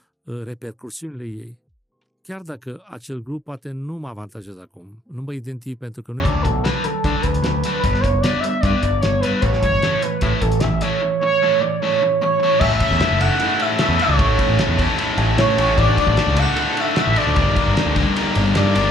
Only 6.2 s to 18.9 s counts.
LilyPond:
<<
  \new Staff \with { instrumentName = "Synth bell" } { \time 4/4 \key a \mixolydian \tempo 4 = 151 r1 | r1 | r1 | r2. cis'''8 cis'''8 |
e'''8 e'''4 fis'''4 e'''8 e'''8 cis'''8~ | cis'''4. r4. cis'''8 cis'''8 | d'''8 d'''4 fis'''4 e'''8 e'''8 d'''8~ | d'''4. r4. d'''8 d'''8 | }
  \new Staff \with { instrumentName = "Analog synth lead" } { \time 4/4 \key a \mixolydian d''8 a'8 b'8 a'4 b'4. | b'8 cis''8 d''8 e''8 d''8 d''8 cis''8 b'8 | cis''8 cis''4 b'4 a'8 e''8 cis''8~ | cis''8 cis''4 d''8 cis''4 cis''8 cis''8 |
e''8 e''4 fis''4 e''8 e''8 cis''8~ | cis''4. r4. cis''8 cis''8 | d''8 d''4 fis''4 e''8 e''8 d''8~ | d''4. r4. d''8 d''8 | }
  \new Staff \with { instrumentName = "Distorted electric guitar" } { \time 4/4 \key a \mixolydian r4 <d d' fis' a'>8 r8 <d d' fis' a'>8 r4 <d d' fis' a'>8 | r4 <g b d' b'>8 r8 <g b d' b'>8 r4 <g b d' b'>8 | r4 <a cis' e' a'>8 r8 <a cis' e' a'>8 r4 <a cis' e' a'>8 | r4 <a cis' e' a'>8 r8 <a cis' e' a'>8 r4 <a cis' e' a'>8 |
<a, e a cis' e'>4 <a, e a cis' e'>8 <a, e a cis' e'>8 <a, e a cis' e'>4 <a, e a cis' e'>8 <a, e a cis' e'>8 | <a, e a cis' e'>4 <a, e a cis' e'>8 <a, e a cis' e'>8 <a, e a cis' e'>4 <a, e a cis' e'>8 <a, e a cis' e'>8 | <a, d a d' fis'>4 <a, d a d' fis'>8 <a, d a d' fis'>8 <a, d a d' fis'>4 <a, d a d' fis'>8 <a, d a d' fis'>8 | <g, d g bes d' g'>4 <g, d g bes d' g'>8 <g, d g bes d' g'>8 <g, d g bes d' g'>4 <g, d g bes d' g'>8 <g, d g bes d' g'>8 | }
  \new Staff \with { instrumentName = "Overdriven electric guitar" } { \clef bass \time 4/4 \key a \mixolydian <d fis a>8 <d fis>8 <d fis>8 <d fis>8 <d fis>8 <d fis>8 <d fis>8 <d fis>8 | <g b d'>8 <g b>8 <g b>8 <g b>8 <g b>8 <g b>8 <g b>8 <g b>8 | <a, e g>8 <a, e>8 <a, e>8 <a, e>8 <a, e>8 <a, e>8 <a, e>8 <a, e>8 | <a, e>8 <a, e>8 <a, e>8 <a, e>8 <a, e>8 <a, e>8 <a, e>8 <a, e>8 |
<a, e a cis' e' a'>4 <a, e a cis' e' a'>8 <a, e a cis' e' a'>8 <a, e a cis' e' a'>4 <a, e a cis' e' a'>8 <a, e a cis' e' a'>8 | <a, e a cis' e' a'>4 <a, e a cis' e' a'>8 <a, e a cis' e' a'>8 <a, e a cis' e' a'>4 <a, e a cis' e' a'>8 <a, e a cis' e' a'>8 | <a, d a d' fis' a'>4 <a, d a d' fis' a'>8 <a, d a d' fis' a'>8 <a, d a d' fis' a'>4 <a, d a d' fis' a'>8 <a, d a d' fis' a'>8 | <g, d g bes d' bes'>4 <g, d g bes d' bes'>8 <g, d g bes d' bes'>8 <g, d g bes d' bes'>4 <g, d g bes d' bes'>8 <g, d g bes d' bes'>8 | }
  \new Staff \with { instrumentName = "Picked electric bass" } { \clef bass \time 4/4 \key a \mixolydian d,8 b,,8 r4 d16 r16 d,8 d,8 r8 | g,,8 fis,,8 r4 g,16 r16 g,,8 g,,8 r8 | a,,8 g,,8 r4 a,16 r16 a,,8 a,,8 r8 | r1 |
a,,8 r16 e,16 r16 fis,,8 r4. e,16 r16 cis,16 | a,,8 r16 a,,16 r16 e,8 r8. a,,8 a,8 a,,8 | a,,8 r16 a,,16 r16 cis,8 r4. a,,16 r16 d,16 | g,,8 r16 g,,16 r16 d,8 r8. g,,8 g,8 g,,8 | }
  \new DrumStaff \with { instrumentName = "Drums" } \drummode { \time 4/4 <hh bd>8 <hh bd>8 <hh sn>8 hh8 <hh bd>8 <hh bd>16 hh16 <hh sn>8 hh8 | <hh bd>16 sn16 <hh bd>8 <hh sn>8 hh8 <hh bd>8 <hh bd>8 <hh sn>8 hh8 | <hh bd>16 sn16 <hh bd>8 <hh sn>8 hh8 <hh bd>8 <hh bd>16 hh16 <hh sn>8 hh8 | r4 r4 r4 r4 |
<cymc bd>8 <bd cymr>16 bd16 <cymr sn>8 cymr8 cymr8 cymr8 <cymr sn>8 <cymr sn>8 | <bd cymr>8 <bd cymr>8 <cymr sn>8 <bd cymr>8 cymr8 cymr8 <cymr sn>8 cymr8 | <bd cymr>8 <bd cymr>16 bd16 <cymr sn>8 cymr8 cymr8 cymr8 <cymr sn>8 cymr8 | <bd cymr>8 <bd cymr>8 <cymr sn>8 <bd cymr>8 cymr8 cymr8 <cymr sn>8 cymr8 | }
>>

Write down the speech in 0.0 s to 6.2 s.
uh, repercursiunile ei. Chiar dacă acel grup poate nu mă avantajează acum, nu mă identific pentru că nu